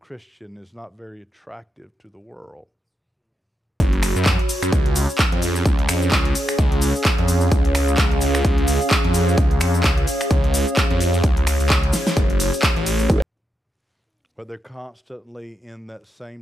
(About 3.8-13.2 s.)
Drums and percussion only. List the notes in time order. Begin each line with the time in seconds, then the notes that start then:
3.80 cabasa
3.93 closed hi-hat
4.03 finger snap, open hi-hat, cabasa
4.16 closed hi-hat, cabasa
4.25 kick, clap, closed hi-hat, cabasa
4.39 closed hi-hat
4.49 open hi-hat, cabasa
4.63 finger snap, closed hi-hat, cabasa
4.73 kick, closed hi-hat, cabasa
4.86 closed hi-hat
4.96 open hi-hat, cabasa
5.09 cabasa
5.18 kick, clap, closed hi-hat, cabasa
5.32 closed hi-hat
5.42 open hi-hat, cabasa
5.56 cabasa
5.65 kick, closed hi-hat, cabasa
5.79 closed hi-hat
5.89 finger snap, open hi-hat, cabasa
6.02 closed hi-hat, cabasa
6.12 kick, clap, closed hi-hat, cabasa
6.25 closed hi-hat
6.35 open hi-hat, cabasa
6.49 finger snap, cabasa
6.59 kick, closed hi-hat, cabasa
6.72 closed hi-hat
6.82 open hi-hat, cabasa
6.96 cabasa
7.05 kick, clap, closed hi-hat, cabasa
7.18 closed hi-hat
7.28 open hi-hat, cabasa
7.41 cabasa
7.51 kick, closed hi-hat, cabasa
7.65 closed hi-hat
7.75 finger snap, open hi-hat, cabasa
7.88 cabasa
7.98 kick, clap, closed hi-hat, cabasa
8.11 closed hi-hat
8.21 open hi-hat, cabasa
8.35 finger snap, cabasa
8.45 kick, closed hi-hat, cabasa
8.58 closed hi-hat
8.68 open hi-hat, cabasa
8.81 cabasa
8.90 kick, clap, closed hi-hat, cabasa
9.05 closed hi-hat
9.14 open hi-hat, cabasa
9.29 cabasa
9.38 kick, closed hi-hat, cabasa
9.51 closed hi-hat
9.61 finger snap, open hi-hat, cabasa
9.74 closed hi-hat, cabasa
9.84 kick, clap, closed hi-hat, cabasa
9.97 closed hi-hat
10.07 open hi-hat, cabasa
10.21 finger snap, cabasa
10.30 kick, closed hi-hat, cabasa
10.44 closed hi-hat
10.54 open hi-hat, cabasa
10.67 closed hi-hat, cabasa
10.77 kick, clap, closed hi-hat, cabasa
10.91 closed hi-hat
11.00 open hi-hat, cabasa
11.14 cabasa
11.24 kick, closed hi-hat, cabasa
11.37 closed hi-hat
11.47 finger snap, open hi-hat, cabasa
11.60 open hi-hat, cabasa
11.70 kick, clap, closed hi-hat, cabasa
11.84 closed hi-hat
11.93 snare, open hi-hat, cabasa
12.07 snare, closed hi-hat, cabasa
12.17 kick, closed hi-hat, cabasa
12.30 closed hi-hat
12.40 open hi-hat, ride, cabasa
12.54 cabasa
12.63 kick, clap, closed hi-hat, cabasa
12.76 closed hi-hat
12.86 open hi-hat, ride, cabasa
12.99 cabasa
13.09 kick, closed hi-hat, cabasa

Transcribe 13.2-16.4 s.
but they're constantly in that same